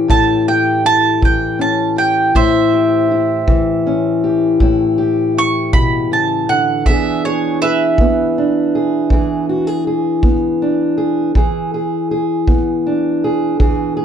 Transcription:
Already playing: E3 C#4 G4
0.08 A2 E4 A5, kick
0.48 G4 G5
0.85 E4 A5
1.21 E3 G5, kick
1.59 C#4 A5
1.96 G4 G5
2.35 A2 E4 C5 E5, kick
2.73 G4
3.11 E4
3.47 E3, kick
3.87 C#4
4.24 G4
4.60 A2 E4, kick
4.98 G4
5.37 E4 C#6
5.73 B2 B5, kick
6.12 C#3 A5
6.49 D3 F#5
6.86 E3 B3 D4 G#4 E5, kick
7.25 G#4 C#5
7.62 G#4 B4 E5
7.98 B3, kick
8.38 D4
8.75 G#4
9.10 E3 G#4, kick
9.49 F#4
9.67 G#4
9.87 G#4
10.23 B3, kick
10.62 D4
10.98 G#4
11.35 E3 G#4, kick
11.74 G#4
12.11 G#4
12.47 B3, kick
12.87 D4
13.24 G#4
13.60 E3 G#4, kick
13.97 G#4

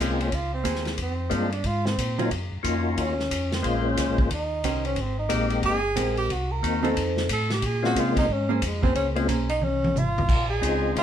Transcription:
Already playing: G#3 A#3 C4 C#4 F4
0.00 C2 A#3, hi-hat pedal, ride
0.21 C#4, ride
0.32 C#2 F4, kick, ride
0.54 C4
0.64 D#2 A#3 G#4 C5, kick, hi-hat pedal, ride
0.75 snare
0.85 snare, ride
0.97 F2, kick, ride
1.02 C4
1.29 G2 G#3 A#3 C4 D4 F4, kick, hi-hat pedal, ride
1.34 A#3
1.52 D4, ride
1.64 G#2 F4, kick, ride
1.86 C4, snare
1.98 A#2, kick, hi-hat pedal, ride
2.18 D#3 F#3 A#3 C#4 D#4 F4, ride
2.31 F#2, kick, ride
2.52 F#2
2.63 F2 A#3 C#4 D#4 F4 F#4, kick, hi-hat pedal, ride
2.98 D#2 C#4, kick, ride
3.19 snare
3.31 F2, kick, hi-hat pedal, ride
3.52 C4, snare, ride
3.62 A#1 G#3 A#3 C#4 F4 C5, kick, ride
3.67 A#3
3.86 C#4
3.97 C#2, kick, snare, hi-hat pedal, ride
4.09 A#1
4.18 G#1, kick
4.30 D#2 D#4, kick, ride
4.64 C2 D#3 C#4 G4 C5, kick, hi-hat pedal, ride
4.85 C#4, ride
4.96 G#1, kick, ride
5.01 C4
5.19 D#4
5.29 A#1 G#3 A#3 C4 D#4 G4, kick, hi-hat pedal, ride
5.50 ride
5.63 G1 G#4, kick, ride
5.96 A#1 G#3 C4 G4 A#4, kick, hi-hat pedal, ride
6.17 G4, ride
6.30 C2 F#4, kick, ride
6.52 A#4
6.63 D#2 A#3 C4 D#4 F#4, kick, hi-hat pedal, ride
6.83 F3 C4 D#4 A4, ride
6.96 F2, kick, ride
7.17 snare
7.29 A2 A4, kick, hi-hat pedal, ride
7.50 G4, snare, ride
7.62 A#2 G#4, kick, ride
7.82 G#3 A#3 C4 C#4 F4 F#4, snare
7.96 C3, kick, hi-hat pedal, ride
8.00 F4
8.17 D#4, kick, ride
8.29 G#2 C#4, kick
8.49 F3 A#3 C#4 G#4 C5
8.62 F2 G#3, kick, hi-hat pedal, ride
8.82 A#3 C4 C#4 G#4 C5, kick
8.95 C#2 C#4, kick, ride
9.16 G#3 A#3 C4 C#4 F4, ride
9.28 B1 A#3 C#4 G#4 C5, kick, hi-hat pedal, ride
9.49 D#4, ride
9.61 C2 C#4, high tom
9.84 high tom
9.94 G#1 F4, hi-hat pedal, mid tom
10.18 floor tom
10.29 A#1, kick, crash
10.50 G#4
10.61 C#2 G#3 C4 C#4 D#4 F4, kick, hi-hat pedal, ride
10.96 C2 F4, kick, ride

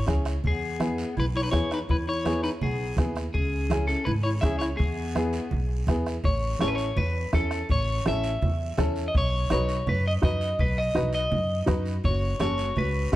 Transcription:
0.06 C#2 C#4 E4 G#4, bombo low, bombo rim, high conga, short guiro
0.25 bombo rim, short guiro
0.44 E2 G#4, bombo low, high conga, low conga, long guiro
0.48 B3
0.80 B3 E4 G#4, bombo rim, high conga, short guiro
0.98 short guiro
1.17 B1 E4 B4, high conga, low conga, long guiro
1.35 E4 C#5
1.42 D#4 B4
1.51 E2 B3 E4 G#4 C#5, bombo low, bombo rim, high conga, short guiro
1.71 D#4 B4, bombo rim, short guiro
1.89 E2 E4 B4, bombo low, high conga, low conga, long guiro
2.07 E4 C#5
2.24 B3 E4 G#4, bombo rim, high conga, short guiro
2.43 D#4 B4, short guiro
2.61 B1 B3 G#4, high conga, low conga, long guiro
2.97 D#2 B3 E4 G#4, bombo low, bombo rim, high conga, low conga, short guiro
3.16 bombo rim, short guiro
3.33 C#2 C#4 G#4, bombo low, high conga, long guiro
3.70 C#4 E4 G#4, bombo rim, high conga, short guiro
3.87 C#4 A4, short guiro
4.05 G#1 E4 B4, high conga, low conga, long guiro
4.23 E4 C#5
4.41 C#2 C#4 E4 G#4 E5, bombo low, bombo rim, high conga, short guiro
4.59 E4 C#5, bombo rim, short guiro
4.77 E2 B3 G#4, bombo low, high conga, low conga, long guiro
5.15 B3 E4 G#4, bombo rim, high conga, short guiro
5.33 short guiro
5.51 B1, high conga, low conga, long guiro
5.87 E2 B3 E4 G#4, bombo low, bombo rim, high conga, low conga, short guiro
6.06 bombo rim, short guiro
6.24 A1 C#5, bombo low, high conga, low conga, long guiro
6.59 A1 C#4 E4 A4 C#5, bombo rim, high conga, short guiro
6.68 B4
6.75 C#5, short guiro
6.96 E2 B4, high conga, low conga, long guiro
7.33 E2 C#4 E4 A4, bombo low, bombo rim, high conga, short guiro
7.51 bombo rim, short guiro
7.69 A1 C#5, bombo low, high conga, low conga, long guiro
8.05 A1 C#4 E4 A4 E5, bombo rim, high conga, short guiro
8.24 short guiro
8.42 E2, high conga, low conga, long guiro
8.77 E2 C#4 E4 A4, bombo low, bombo rim, high conga, low conga, short guiro
8.96 short guiro
9.08 D#5
9.14 B1 C#5, bombo low, high conga, long guiro
9.50 B1 D#4 F#4 B4 C#5, bombo rim, high conga, short guiro
9.69 short guiro
9.87 F#2 B4, high conga, low conga, long guiro
10.07 D#5
10.22 F#2 D#4 F#4 B4 D#5, bombo low, bombo rim, high conga, low conga, short guiro
10.41 short guiro
10.59 B1 B4, bombo low, high conga, low conga, long guiro
10.78 D#5
10.95 B1 D#4 F#4 B4, bombo rim, high conga, short guiro
11.13 D#5, short guiro
11.30 F#2, high conga, low conga, long guiro
11.66 F#2 D#4 F#4 B4, bombo low, bombo rim, high conga, low conga, short guiro
11.86 short guiro
12.04 F#1 F#4 C#5, bombo low, high conga, low conga, long guiro
12.39 F#1 C#4 F#4 A4 C#5, bombo rim, high conga, short guiro
12.58 short guiro
12.76 C#2 F#4 B4, high conga, low conga, long guiro
13.12 C#4 F#4

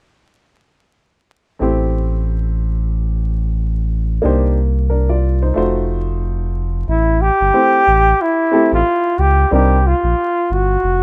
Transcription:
1.59 A1 A3 C4 E4 G4 C5
4.22 C2 A#3 D4 D#4 G4 C5
4.90 D4 A#4
5.09 F4 D5
5.42 D#4 C5
5.54 F1 A3 D#4 F4 F#4 C5
6.88 A1 E4
7.21 G4
7.40 G1
7.54 A3 C4 E4 G4 C5
7.87 A1
8.22 E4
8.51 A3 C4 E4 G4 A4
8.72 A1 F4
9.18 C#2 G4
9.51 C2 G3 C4 D4 D#4 G4 A#4
9.87 F4
10.03 A#1
10.50 G1 F#4
10.83 F1

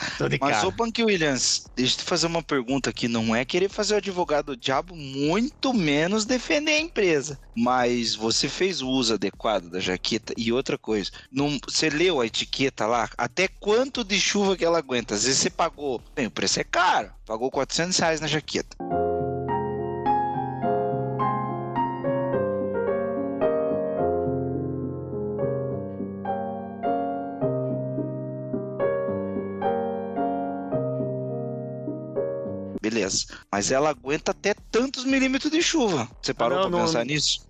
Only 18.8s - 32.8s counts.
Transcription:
Already playing: A#2 F3 C#4 F4 A#4 C#5 G5
18.90 F2 G#4 C5 F5
19.19 C3
19.48 G#3 G5 A#5
19.78 F4
20.05 C4 G#5
20.34 C3 G5
20.62 C2 G#4 C5 F5
20.91 C3
21.19 G#3 G5 G#5 C6
21.49 F4
21.76 C4 A#5
22.04 C3 C#5
22.33 G2 G4 C5
22.61 G3
22.74 A#4
22.87 A#3 G4 A#4 C#5
23.16 C#4
23.41 A#3 G4 A#4 D#5
23.70 G3
23.97 F2 G#4 C5 F5
24.25 C3
24.54 D#3
24.83 C4
25.12 G#3
25.39 C3 G4 A#4 C#5
25.71 G2
25.99 G3
26.25 A#4 C#5 G5
26.30 A#3
26.83 C#4 A#4 C#5 F5
27.41 C3 G4 A#4 D#5
27.70 G3
27.98 D#4
28.53 G3
28.80 G4 A#4 C#5
29.08 G2
29.36 G3
29.62 A#3 A#4 C#5 G5
30.16 C#4 A#4 C#5 F5
30.72 C3 G4 A#4 D#5
31.00 G3
31.29 A#3
31.87 D#4
32.16 G4 A#4 C#5
32.45 G2
32.75 G3

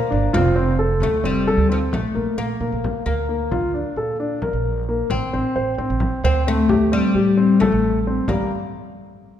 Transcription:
Already playing: A#3
0.10 G1 D4
0.33 F1 C4 F4, frame drum
0.56 C4
0.79 A4
1.00 D2 A3, frame drum
1.24 F1 G3 C4, frame drum
1.47 A4, frame drum
1.57 D2
1.69 F3 C4
1.92 A#1 A3, frame drum
2.15 A#1 A#3
2.38 A#1 A#3 A#4
2.60 A#2 A#3
2.72 A#1
2.84 frame drum
3.06 D2 A#3 A#4, frame drum
3.29 A#3
3.51 F4, frame drum
3.74 D4
3.96 A#2 A4
4.20 D4
4.42 A#4, frame drum
4.53 A#1
4.66 frame drum
4.89 A#3
5.10 A1 C4, frame drum
5.33 A1 C4
5.56 A1 C5
5.78 A2 C4
5.90 A1
6.00 frame drum
6.23 D2 C4 C5, frame drum
6.47 A3 C4
6.69 G4, frame drum
6.92 G3 C4
7.15 A2 G4
7.37 C4
7.60 A3 A4, frame drum
7.72 A1
8.07 C4, frame drum
8.28 G1 G3 A#3, frame drum

